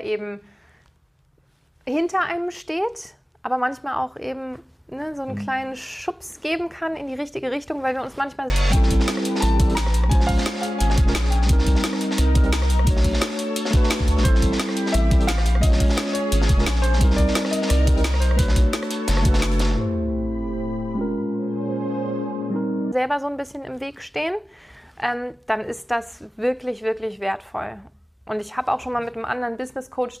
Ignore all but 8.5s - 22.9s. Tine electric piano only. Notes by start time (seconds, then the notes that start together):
8.70 G3 C4
8.75 E4 A4
9.58 G3 C4 E4 A4
9.67 G3 C4 E4 A4
10.08 G#3 C#4
10.13 F4 C5
11.06 G#3 C#4 F4 A#4
11.46 G3 C4
11.50 D#4 A#4
12.34 G3 C4 D#4 A#4
12.43 G3 C4 D#4 A#4
12.84 A3 D4
12.88 F#4 C#5
13.70 A3 D4
13.74 F#4 B4
14.22 G3 C4
14.26 E4 A4
15.10 G3 C4 E4 A4
15.19 G3 C4 E4 A4
15.60 G#3 C#4
15.64 F4 C#5
16.57 G#3 C#4 F4 A#4
16.98 G3 C4
17.02 D#4 A#4
17.86 G3 C4 D#4 A#4
17.95 G3 C4 D#4 A#4
18.36 A3 D4
18.40 F#4 C#5
19.22 A3 D4
19.26 F#4 B4
19.74 A3 E4
19.78 G4 C5
20.95 G#3 C#4
20.99 F4 A#4
22.50 G3 C4
22.54 D#4 A#4